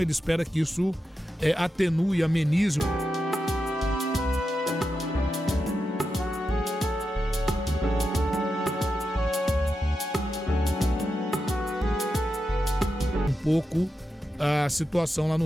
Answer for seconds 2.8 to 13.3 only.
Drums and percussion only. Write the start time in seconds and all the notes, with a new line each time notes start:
2.81 kick, open hi-hat, shaker
3.00 shaker
3.14 open hi-hat
3.33 cross-stick, shaker
3.48 kick, open hi-hat, shaker
3.67 shaker
3.81 open hi-hat
4.00 open hi-hat, shaker
4.14 kick, open hi-hat, shaker
4.33 shaker
4.48 open hi-hat
4.67 open hi-hat, shaker
4.81 kick, cross-stick, open hi-hat, shaker
5.00 open hi-hat, shaker
5.34 open hi-hat, shaker
5.48 kick, open hi-hat, shaker
5.66 high bongo, high conga, shaker
6.00 cross-stick, low conga, shaker
6.15 kick, open hi-hat, shaker
6.33 shaker
6.49 high conga
6.67 open hi-hat, shaker
6.81 kick, open hi-hat, high bongo, shaker
7.00 shaker
7.33 open hi-hat, shaker
7.48 kick, cross-stick, open hi-hat, high conga, shaker
7.67 open hi-hat, low conga, shaker
8.00 open hi-hat, high bongo, shaker
8.15 kick, open hi-hat, shaker
8.33 high bongo, high conga, shaker
8.66 cross-stick, low conga, shaker
8.81 kick, open hi-hat, shaker
9.00 shaker
9.34 open hi-hat, shaker
9.48 kick, open hi-hat, shaker
9.67 shaker
10.00 open hi-hat, shaker
10.14 kick, cross-stick, open hi-hat, high conga, shaker
10.33 open hi-hat, high bongo, shaker
10.67 open hi-hat, shaker
10.81 kick, open hi-hat, shaker
11.00 high bongo, high conga, shaker
11.33 cross-stick, low conga, shaker
11.48 kick, open hi-hat, shaker
11.67 shaker
11.81 high conga
12.00 open hi-hat, shaker
12.15 kick, open hi-hat, high bongo, shaker
12.34 shaker
12.67 open hi-hat, shaker
12.81 kick, cross-stick, open hi-hat, high conga, shaker
13.00 open hi-hat, low conga, shaker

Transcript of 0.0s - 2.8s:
ele espera que isso é, atenue, amenize